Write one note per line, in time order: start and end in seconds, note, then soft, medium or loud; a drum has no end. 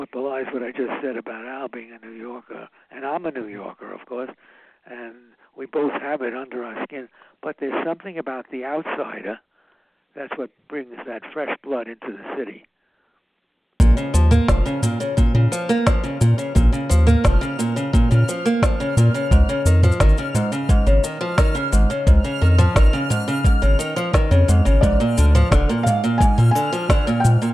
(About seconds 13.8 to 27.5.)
13.80 13.92 A#1 medium
13.80 13.95 A#2 medium
13.80 27.54 F6 medium
13.80 kick medium
13.80 cabasa soft
13.97 14.12 C#3 medium
13.97 cabasa soft
14.14 14.40 D#2 medium
14.14 14.29 F3 medium
14.14 cabasa medium
14.31 14.47 A#3 medium
14.31 mid tom medium
14.31 cabasa soft
14.48 14.61 F1 medium
14.48 14.64 F3 medium
14.48 kick medium
14.48 snare medium
14.48 cabasa soft
14.66 14.81 C#3 medium
14.66 cabasa soft
14.83 14.98 A#2 medium
14.83 mid tom medium
14.83 cabasa medium
15.00 15.16 C#3 medium
15.00 cabasa soft
15.17 15.33 A#2 medium
15.17 kick medium
15.17 cabasa soft
15.34 15.47 A#2 medium
15.34 15.50 C#3 medium
15.52 15.67 F3 medium
15.52 cabasa medium
15.69 15.85 A#3 medium
15.69 cabasa soft
15.86 16.02 F3 medium
15.86 kick medium
15.86 snare medium
15.86 cabasa soft
16.04 16.19 C#3 medium
16.04 cabasa soft
16.21 16.36 A#2 medium
16.21 16.34 A#2 medium
16.21 cabasa medium
16.38 16.54 C#3 medium
16.38 cabasa soft
16.55 16.68 A#1 medium
16.55 16.71 A#2 medium
16.55 kick medium
16.55 cabasa soft
16.72 16.88 C#3 medium
16.72 cabasa soft
16.89 17.16 D#2 medium
16.89 17.05 F3 medium
16.89 cabasa medium
17.07 17.22 A#3 medium
17.07 mid tom medium
17.07 cabasa soft
17.24 17.37 F1 medium
17.24 17.40 F3 medium
17.24 kick loud
17.24 snare medium
17.24 cabasa soft
17.41 17.57 C#3 medium
17.41 cabasa soft
17.59 17.74 A#2 medium
17.59 cabasa medium
17.76 17.93 C#3 medium
17.76 cabasa soft
17.93 18.09 A#2 medium
17.93 kick medium
17.93 cabasa soft
18.11 18.24 A#2 medium
18.11 18.26 C#3 medium
18.11 cabasa soft
18.29 18.44 F3 medium
18.29 cabasa medium
18.45 18.61 A#3 medium
18.45 cabasa soft
18.62 18.78 F3 medium
18.62 kick loud
18.62 snare loud
18.62 cabasa soft
18.80 18.95 C#3 medium
18.80 cabasa soft
18.97 19.10 A#2 medium
18.97 19.13 A#2 medium
18.97 cabasa medium
19.14 19.31 C#3 medium
19.14 cabasa soft
19.31 19.44 C#2 medium
19.31 19.47 G#2 medium
19.31 kick medium
19.31 cabasa soft
19.49 19.64 C#3 medium
19.49 cabasa soft
19.65 19.91 F2 medium
19.65 19.82 D#3 medium
19.65 cabasa medium
19.83 19.99 F3 medium
19.83 mid tom medium
19.83 cabasa soft
19.92 cabasa soft
20.00 20.13 G#1 medium
20.00 20.16 D#3 medium
20.00 kick loud
20.00 snare medium
20.00 cabasa soft
20.09 cabasa soft
20.18 20.33 C#3 medium
20.18 cabasa soft
20.35 20.50 G#2 medium
20.35 mid tom medium
20.35 cabasa medium
20.52 20.68 C#3 medium
20.52 cabasa soft
20.69 20.85 G#2 medium
20.69 kick loud
20.69 cabasa soft
20.87 20.99 G#1 medium
20.87 21.02 C#3 medium
20.87 cabasa soft
21.04 21.19 D#3 medium
21.04 cabasa medium
21.21 21.36 F3 medium
21.38 21.54 D#3 medium
21.38 kick loud
21.38 snare medium
21.38 cabasa soft
21.55 21.71 C#3 medium
21.55 cabasa soft
21.72 21.86 G#1 medium
21.72 21.88 G#2 medium
21.72 cabasa medium
21.90 22.06 C#3 medium
21.90 cabasa soft
22.07 22.20 C#2 medium
22.07 22.23 G#2 medium
22.07 kick medium
22.07 cabasa soft
22.24 22.40 C#3 medium
22.24 cabasa soft
22.41 22.67 F2 medium
22.41 22.57 D#3 medium
22.58 22.74 F3 medium
22.58 mid tom medium
22.58 cabasa soft
22.76 22.89 G#1 medium
22.76 22.92 D#3 medium
22.76 kick loud
22.76 snare medium
22.76 cabasa soft
22.93 23.09 C#3 medium
22.93 cabasa soft
23.10 23.26 G#2 medium
23.10 mid tom soft
23.10 cabasa medium
23.28 23.44 C#3 medium
23.28 cabasa soft
23.45 23.61 G#2 medium
23.45 kick loud
23.45 cabasa soft
23.62 23.75 G#1 medium
23.62 23.78 C#3 medium
23.62 cabasa soft
23.79 23.95 D#3 medium
23.79 cabasa medium
23.96 24.12 F3 medium
23.96 cabasa soft
24.13 24.29 D#3 medium
24.13 kick loud
24.13 snare medium
24.13 cabasa soft
24.31 24.44 F2 loud
24.31 24.47 C#3 medium
24.31 cabasa soft
24.48 24.61 F2 medium
24.48 24.64 G#2 medium
24.48 cabasa medium
24.65 24.79 G#1 medium
24.65 24.82 C#3 medium
24.65 cabasa soft
24.81 24.96 A#1 medium
24.81 24.99 G#2 medium
24.81 25.89 D5 medium
24.81 kick medium
24.81 cabasa soft
25.00 25.16 A#2 medium
25.00 cabasa soft
25.17 25.43 D2 medium
25.17 25.33 D3 medium
25.17 cabasa medium
25.35 25.50 F3 medium
25.35 mid tom medium
25.35 cabasa soft
25.51 25.64 F1 medium
25.51 25.67 D3 medium
25.51 kick loud
25.51 snare medium
25.51 cabasa soft
25.69 25.85 A#2 medium
25.69 cabasa soft
25.83 26.02 G#2 medium
25.83 26.17 F5 medium
25.83 mid tom medium
25.83 cabasa medium
26.04 26.20 A#2 medium
26.04 cabasa soft
26.18 26.36 G#2 medium
26.18 26.50 G#5 loud
26.18 kick medium
26.18 cabasa soft
26.38 26.54 A#2 medium
26.38 26.51 A#2 medium
26.38 cabasa soft
26.51 27.24 G#5 loud
26.55 26.71 D3 medium
26.55 cabasa medium
26.72 26.88 F3 medium
26.72 cabasa soft
26.89 27.05 D3 medium
26.89 kick medium
26.89 snare medium
26.89 cabasa soft
27.07 27.23 A#2 medium
27.07 cabasa soft
27.20 27.28 G5 medium
27.24 27.40 G#2 medium
27.24 27.37 A#2 medium
27.24 cabasa medium
27.42 27.54 A#2 medium
27.42 cabasa soft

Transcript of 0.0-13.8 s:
it belies what I just said about Al being a New Yorker, and I'm a New Yorker, of course, and we both have it under our skin. But there's something about the outsider that's what brings that fresh blood into the city.